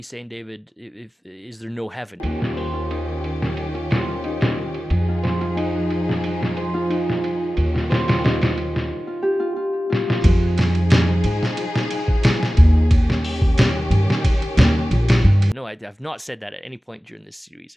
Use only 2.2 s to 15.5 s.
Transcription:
<<
  \new Staff \with { instrumentName = "Synth texture" } { \time 4/4 \key f \minor \tempo 4 = 90 g''1~ | g''1~ | g''2 r2 | r1 |
r1 | }
  \new Staff \with { instrumentName = "Harp" } { \time 4/4 \key f \minor r16 f'16 c''16 f'16 ees'16 r4 f'16 c''16 f'16 ees'16 r8. | r16 f'16 c''16 f'16 ees'16 r4 f'16 c''16 f'16 ees'16 r8. | r16 f'16 c''16 f'16 ees'16 r4 f'16 g'16 f'16 f'16 r16 f'16 f16 | r1 |
r1 | }
  \new Staff \with { instrumentName = "String section" } { \time 4/4 \key f \minor <ees des' g'>1 | <f ees' aes'>1 | <ees des' g'>2 r2 | <f ees' aes'>1 |
<ees des' g'>1 | }
  \new Staff \with { instrumentName = "Upright bass" } { \clef bass \time 4/4 \key f \minor ees,1 | f,1 | ees,2 r2 | f,4. aes,8 r4. ees,8~ |
ees,4. g,8 r8 ees,8 bes,,8 g,8 | }
  \new DrumStaff \with { instrumentName = "Drums" } \drummode { \time 4/4 cymr16 sn16 hho8 cymr8 cymr16 sn16 cymr16 cymr16 <cymr sn>8 cymr16 <cymr sn>8 cymr16 | cymr8 <cymr sn>16 cymr16 cymr8 cymr16 sn16 cymr16 sn16 cymr8 cymr16 sn16 cymr8 | cymr16 sn16 <cymr sn>16 <cymr sn>16 <cymr sn>16 <cymr sn>16 cymr16 sn16 r4 r8 sn16 sn16 | <bd cymr>8 <cymr sn>16 cymr16 <cymr sn>8 cymr16 sn16 cymr16 sn16 cymr16 bd16 <cymr sn>16 sn16 <bd cymr>8 |
<bd cymr>16 sn16 hho16 bd16 <cymr sn>8 cymr16 sn16 <bd cymr>16 cymr16 <cymr sn>8 cymr16 <cymr sn>8 cymr16 | }
>>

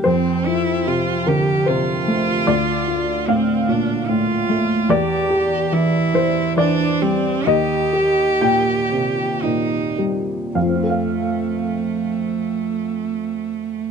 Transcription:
<<
  \new Staff \with { instrumentName = "Cello" } { \time 3/4 \key f \major \tempo 4 = 70 c'8 e'8 f'8 g'8 f'4~ | f'4 c'8 d'8 f'4 | g'4 e'4 d'8 c'8 | g'2 ees'8 r8 |
a2. | }
  \new Staff \with { instrumentName = "Upright piano" } { \time 3/4 \key f \major c''4. bes'8 c''4 | d''4 f''2 | d''4. c''8 d''4 | ees''4 g''2 |
<f, f c' f' a' f''>2. | }
  \new Staff \with { instrumentName = "Upright piano" } { \clef bass \time 3/4 \key f \major f,8 f8 c8 d8 c8 a8 | d,8 f'8 a,8 bes,8 a,8 a8 | e,8 g'8 e8 e8 e8 g8 | ees,8 g'8 bes,8 c8 bes,8 g8 |
r2. | }
>>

